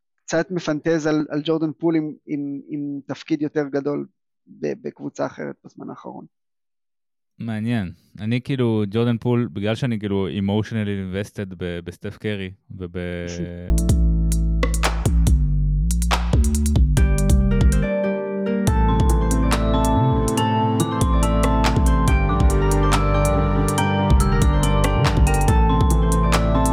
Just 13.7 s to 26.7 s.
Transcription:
Already playing: A3 C4 D4 E4 A4 C5 D5 E5
13.78 A#1, closed hi-hat
13.89 A1, kick, closed hi-hat
14.32 closed hi-hat
14.63 cross-stick
14.74 closed hi-hat
14.84 clap, closed hi-hat
15.05 A1, kick, closed hi-hat
15.27 G1, kick, closed hi-hat
15.81 A#1
15.91 closed hi-hat
16.02 closed hi-hat
16.12 clap
16.33 D2, kick
16.44 closed hi-hat
16.55 closed hi-hat
16.66 closed hi-hat
16.76 G1, kick
16.97 G1 G3 G4, kick, closed hi-hat
17.18 closed hi-hat
17.30 F1, kick, closed hi-hat
17.51 A#3 A#4
17.61 G1, kick
17.72 C4 C5, closed hi-hat
17.82 D4 D5
18.03 G3 G4
18.46 A#3 A#4
18.67 A1 A2 C4 E4 A4 A5, kick, closed hi-hat
18.88 C3 C6
19.00 A1, kick
19.10 E3, closed hi-hat
19.21 C5 C6
19.31 C4, closed hi-hat
19.42 D5 D6
19.52 A2 E5 D6 E6, clap, closed hi-hat
19.73 C3 A4 A5 C6
19.85 closed hi-hat
19.95 C3
20.11 A1
20.16 C3
20.28 closed hi-hat
20.37 A2 A4 A5, closed hi-hat
20.59 C3
20.80 E3 D6, closed hi-hat
20.91 C5 C6
21.01 A1 C4 C6, kick, closed hi-hat
21.13 D5 D6
21.22 A2 E5 A5 E6, closed hi-hat
21.43 C3 A4 A5 C6, cross-stick, closed hi-hat
21.65 C3, clap
21.76 A1, kick
21.86 C3 C5 C6, closed hi-hat
22.08 G1 G2 G3 G4 A#4 D5 G5, kick, closed hi-hat
22.29 A#1 D3 D6
22.40 G1, kick
22.50 G3, closed hi-hat
22.61 A#4 A#5
22.71 D4, closed hi-hat
22.83 C5 C6
22.93 G2 D5 D6 E6, clap, closed hi-hat
23.14 D3 G4 G5 D6
23.25 A#1, closed hi-hat
23.35 D3
23.47 G1
23.57 D3
23.68 closed hi-hat
23.78 G2 G4 G5 A#5, closed hi-hat
23.99 D3
24.10 F1, kick
24.20 G3 E6, closed hi-hat
24.32 A#4 A#5
24.42 G1 D4 D6, kick, closed hi-hat
24.53 C5 C6
24.63 G2 D5 A#5 D6, closed hi-hat
24.84 D3 G4 G5 A5, cross-stick, closed hi-hat
24.95 D3
25.06 G1 D3, clap
25.17 G1, kick
25.27 D3 A#4 G5 A#5, closed hi-hat
25.34 closed hi-hat
25.41 closed hi-hat
25.48 A1 A2 C4 E4 A4 A5, kick, closed hi-hat
25.69 C3 C6
25.81 A1, kick
25.90 E3, closed hi-hat
26.02 C5 C6
26.12 C4, closed hi-hat
26.23 D5 D6
26.33 A2 E5 D6 E6, clap, closed hi-hat
26.54 C3 A4 A5 C6
26.66 closed hi-hat

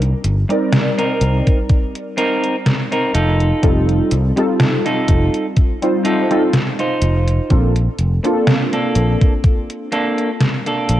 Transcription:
Already playing: C2
0.02 closed hi-hat
0.24 G1, closed hi-hat
0.49 G3 C4 D#4 A#4 D5, muted clean electric guitar stroke, closed hi-hat
0.72 muted clean electric guitar stroke, snare, closed hi-hat
0.98 C4 D#4 A#4, closed hi-hat
1.21 C2, closed hi-hat
1.47 kick, closed hi-hat
1.69 kick, closed hi-hat
1.95 closed hi-hat
2.17 C4 D#4 A#4, closed hi-hat
2.44 closed hi-hat
2.66 snare, closed hi-hat
2.92 C4 D#4 A#4, closed hi-hat
3.14 F1 D#4 F4 A4, closed hi-hat
3.40 closed hi-hat
3.62 F1 G3 C4 D#4 F4 A4, kick, closed hi-hat
3.89 closed hi-hat
4.11 C2, closed hi-hat
4.36 G3 C4 D#4 F4 A4, muted clean electric guitar stroke, closed hi-hat
4.60 muted clean electric guitar stroke, snare, closed hi-hat
4.85 D#4 F4 A4, closed hi-hat
5.08 F1, kick, closed hi-hat
5.34 closed hi-hat
5.57 kick, closed hi-hat
5.82 G3 C4 D#4 F4 C5, closed hi-hat
6.05 D#4 F4 A4, closed hi-hat
6.30 G3 C4 D#4 F4 A4, closed hi-hat
6.53 snare, closed hi-hat
6.79 D#4 F4 C5, closed hi-hat
7.02 F1, closed hi-hat
7.28 closed hi-hat
7.50 A#1 A#3 C4 D4 F4 A4, kick, closed hi-hat
7.76 closed hi-hat
7.99 F1, closed hi-hat
8.23 A#3 C4 D4 F4 A4, muted clean electric guitar stroke, closed hi-hat
8.47 muted clean electric guitar stroke, snare, closed hi-hat
8.73 A#3 D4 A4, closed hi-hat
8.95 A#1, closed hi-hat
9.21 kick, closed hi-hat
9.44 kick, closed hi-hat
9.70 closed hi-hat
9.92 A#3 D4 A4, closed hi-hat
10.18 closed hi-hat
10.40 snare, closed hi-hat
10.66 A#3 D4 A4, closed hi-hat
10.89 A#1, closed hi-hat

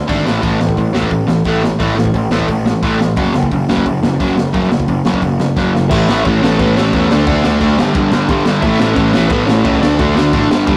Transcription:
0.07 G#1 D3 A3 D4, kick, open hi-hat
0.25 A1 A2 E3 A3, snare
0.42 A1 A2 E3 A3, kick, open hi-hat
0.60 A1 A2 E3, snare
0.69 kick
0.77 A1 A2 E3, kick, open hi-hat
0.93 A1 A2 E3 A3, snare
1.03 kick
1.11 A1 A2 E3, kick, open hi-hat
1.27 A1 A2 E3, snare
1.44 A1 A2 E3 A3, kick, open hi-hat
1.63 A2 E3, snare
1.79 A1 A2 E3 A3, kick, open hi-hat
1.95 A1 A2 E3, snare
2.05 kick
2.13 A1 A2 E3, kick, open hi-hat
2.31 A1 A2 E3 A3, snare
2.40 kick
2.48 A1 A2 E3, kick, open hi-hat
2.65 A2 E3, snare
2.82 A1 A2 E3 A3, kick, open hi-hat
2.99 A2 E3, snare
3.16 F#1 F#2 C#3 F#3, kick, open hi-hat
3.34 F#1 F#2 C#3, snare
3.43 kick
3.51 F#1 F#2 C#3, kick, open hi-hat
3.69 F#1 F#2 C#3 F#3, snare
3.77 kick
3.85 F#1 F#2 C#3, kick, open hi-hat
4.02 F#1 F#2 C#3, snare
4.20 F#1 F#2 C#3 F#3, kick, open hi-hat
4.37 F#2 C#3, snare
4.53 F#1 F#2 C#3 F#3, kick, open hi-hat
4.70 F#1 F#2 C#3, snare
4.80 kick
4.88 F#1 F#2 C#3, kick, open hi-hat
5.05 F#1 F#2 C#3 F#3, snare
5.14 kick
5.22 F#1 F#2 C#3, kick, open hi-hat
5.40 F#2 C#3, snare
5.56 F#1 F#2 C#3 F#3, kick, snare
5.75 F#2 C#3, snare
5.90 A1 A2 E3 A3 E4 E5, kick, crash
6.08 A1 A2 E3 A3, snare
6.25 A1 A2 E3 A3 C#4 C#5, kick, crash
6.42 A1 A2 E3 A3, snare
6.58 A1 A2 E3 A3 B3 B4, kick, crash
6.76 A1 A2 E3 A3 C#4 C#5, snare
6.92 E2 A2 E3 A3, kick, crash
7.11 D2 D3 A3 D4 D5, snare
7.26 D2 D3 A3 D4 F#4 F#5, kick, crash
7.44 D2 D3 A3 D4, snare
7.60 D2 D3 A3 D4, kick, crash
7.77 G1 G2 D3 G3, snare
7.94 G1 G2 D3 G3, kick, crash
8.12 G1 G2 D3 G3, snare
8.28 G1 G2 D3 G3, kick, crash
8.46 G1 G2 D3 G3, snare
8.62 A1 A2 E3 A3 E4 E5, kick, crash
8.79 A1 A2 E3 A3, snare
8.95 A1 A2 E3 A3 C#4 C#5, kick, crash
9.13 A1 A2 E3 A3, snare
9.28 A1 A2 B3 B4, kick, crash
9.32 E3 A3
9.46 A1 A2 E3 A3 C#4 C#5, snare
9.65 C#2 A2 E3 A3, kick, crash
9.80 D2 D3 A3 D4 D5, snare
9.97 D2 D3 A3 D4 F#4 F#5, kick, crash
10.15 D2 D3 A3 D4, snare
10.33 A1 D3 A3 D4, kick, crash
10.50 G1 G2 D3 G3, snare
10.67 G1 G2 D3 G3, kick, crash

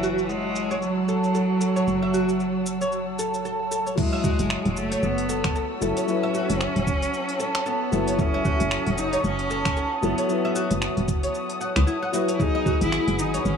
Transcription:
Already playing: F#1 E3 F#3 E4 F#4 C#5 F#5 A5 E6
0.03 F#4, shaker
0.19 shaker
0.29 G#3, shaker
0.56 shaker
0.71 C#5, shaker
0.82 F#3, shaker
1.08 A4, shaker
1.24 shaker
1.35 A4, shaker
1.61 A4, shaker
1.76 C#5, shaker
1.87 F#1, shaker
2.02 E5
2.14 F#4, shaker
2.29 shaker
2.40 shaker
2.66 shaker
2.81 C#5, shaker
2.92 shaker
3.19 A4, shaker
3.34 shaker
3.45 A4, shaker
3.71 A4, shaker
3.87 C#5, shaker
3.95 F#3 G#3 E4 C#5 F#5 A5 E6, kick, crash, shaker
3.99 F#4
4.13 E5
4.24 F#4, kick, shaker
4.39 F#1, open hi-hat, shaker
4.50 finger snap, shaker
4.65 E1, open hi-hat
4.76 F#1 A3, shaker
4.92 C#5, open hi-hat, shaker
5.03 F#1 B3, shaker
5.18 open hi-hat
5.29 A4, shaker
5.44 finger snap, kick, open hi-hat, shaker
5.55 A4, shaker
5.81 F#1 F#3 C#4 E4 A4, shaker
5.97 C#5, open hi-hat, shaker
6.06 F#3 E4, shaker
6.10 B4
6.23 E5
6.34 F#4, shaker
6.50 F#1, open hi-hat, shaker
6.61 finger snap, shaker
6.76 E1, open hi-hat
6.87 F#1, kick, shaker
7.02 C#5, open hi-hat, shaker
7.14 shaker
7.29 open hi-hat
7.40 A4, shaker
7.55 finger snap, open hi-hat, shaker
7.66 B3 A4, shaker
7.91 F#1 F#3 E4 A4 B4, shaker
8.08 C#5, open hi-hat, shaker
8.17 F#3 C#4 E4 A4 D#6, kick, shaker
8.34 E5
8.45 F#4, kick, shaker
8.60 F#1, open hi-hat, shaker
8.71 finger snap, shaker
8.87 E1, open hi-hat
8.98 F#1 D#4, shaker
9.13 C#5, open hi-hat, shaker
9.24 F#1 C#4, shaker
9.39 open hi-hat
9.50 A4, shaker
9.65 finger snap, kick, open hi-hat, shaker
9.77 A4, shaker
10.02 F#1 F#3 B3 E4 A4, shaker
10.18 C#5, open hi-hat, shaker
10.27 F#3 E4 B4, shaker
10.45 E5
10.56 F#4, shaker
10.71 F#1, open hi-hat, shaker
10.82 finger snap, shaker
10.97 E1, open hi-hat
11.08 F#1, kick, shaker
11.23 C#5, open hi-hat, shaker
11.35 shaker
11.50 open hi-hat
11.61 F#5, shaker
11.76 C#2 B4, finger snap, open hi-hat, shaker
11.87 E4, shaker
12.02 F#5
12.12 F#3 E4 F#4 B4, shaker
12.28 C#5, open hi-hat, shaker
12.34 F#3 E4
12.39 B3 D#4 G#4 B4 F#5 G#5, kick, shaker
12.55 D#5
12.66 F#4, kick, shaker
12.81 G#1 E4, open hi-hat, shaker
12.92 finger snap, shaker
13.08 F#1, open hi-hat
13.19 G#1 D#4, shaker
13.34 C#5, open hi-hat, shaker
13.45 G#1 C#4, shaker

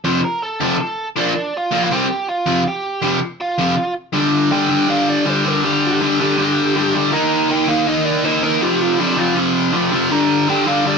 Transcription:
0.04 F2 C3 F3 C5 C6
0.24 A#4 A#5
0.42 A4 A5
0.60 F2 C3 F3
0.81 A4 A5
1.16 A#2 F3 A#3 D4 D5
1.57 F4 F5
1.72 A#2 F3 A#3
1.84 F5
1.91 C3 G3 C4 G4 G5
2.29 F4 F5
2.46 F2 C3 F3
2.67 G4 G5
3.02 F2 C3 F3
3.41 F4 F5
3.58 F2 C3 F3
4.13 G2 D3 G3
4.51 G2 D3 G3 G5
4.69 G2 D3 G3
4.88 G2 D3 G3 F5
5.10 D5
5.25 G2 D3 G3 C5
5.44 G2 D3 G3 A#4
5.64 G2 D3 G3 G4
5.86 G4
6.01 G2 D3 G3
6.20 G2 D3 G3
6.38 G2 D3 G3
6.76 G2 D3 G3
6.94 G2 D3 G3
7.12 D#3 A#3 D#4 A#5
7.49 D#3 A#3 D#4 G5
7.67 D#3 A#3 D#4 F5
7.86 D#3 A#3 D#4 D#5
8.05 D5
8.24 D#3 A#3 D#4 C5
8.42 D#3 A#3 D#4 A#4
8.62 F2 C3 F3 G4
8.81 F4
8.99 F2 C3 F3 D4
9.17 F2 C3 F3 F4
9.35 F2 C3 F3
9.72 F2 C3 F3
9.91 F2 C3 F3
10.10 G2 D3 G3 A#5
10.48 G2 D3 G3 G5
10.66 G2 D3 G3 F5
10.85 G2 D3 G3 D5

